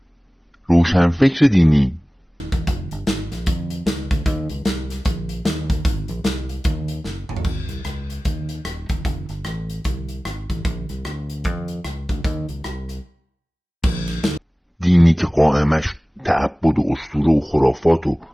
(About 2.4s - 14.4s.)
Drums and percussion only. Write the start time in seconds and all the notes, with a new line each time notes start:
2.52 kick, closed hi-hat
2.67 kick, closed hi-hat
2.91 closed hi-hat
3.07 snare, closed hi-hat
3.31 snare, closed hi-hat
3.46 kick, closed hi-hat
3.70 closed hi-hat
3.87 snare, closed hi-hat
4.11 kick, closed hi-hat
4.26 kick, closed hi-hat
4.49 closed hi-hat
4.65 snare, closed hi-hat
4.90 snare, closed hi-hat
5.05 kick, closed hi-hat
5.29 closed hi-hat
5.45 snare, closed hi-hat
5.70 kick, closed hi-hat
5.85 kick, closed hi-hat
6.08 closed hi-hat
6.24 snare, closed hi-hat
6.49 closed hi-hat
6.64 kick, closed hi-hat
6.88 closed hi-hat
7.04 snare
7.29 mid tom
7.36 floor tom
7.44 kick, crash
7.69 cross-stick, closed hi-hat
7.85 cross-stick, closed hi-hat
8.10 cross-stick, closed hi-hat
8.25 kick, closed hi-hat
8.49 closed hi-hat
8.65 cross-stick, closed hi-hat
8.89 kick, closed hi-hat
9.05 kick, closed hi-hat
9.29 cross-stick, closed hi-hat
9.44 cross-stick, closed hi-hat
9.70 closed hi-hat
9.84 kick, closed hi-hat
10.09 closed hi-hat
10.25 cross-stick, closed hi-hat
10.50 kick, closed hi-hat
10.65 kick, closed hi-hat
10.89 cross-stick, closed hi-hat
11.05 cross-stick, closed hi-hat
11.30 closed hi-hat
11.44 kick, closed hi-hat
11.68 closed hi-hat
11.85 cross-stick, closed hi-hat
12.09 kick, closed hi-hat
12.24 kick, closed hi-hat
12.49 closed hi-hat
12.64 cross-stick, closed hi-hat
12.89 cross-stick, closed hi-hat
13.83 kick, crash
14.08 snare, ride
14.24 snare, ride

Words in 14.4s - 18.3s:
دینی که قائمش تعبد و اسطوره و خرافات و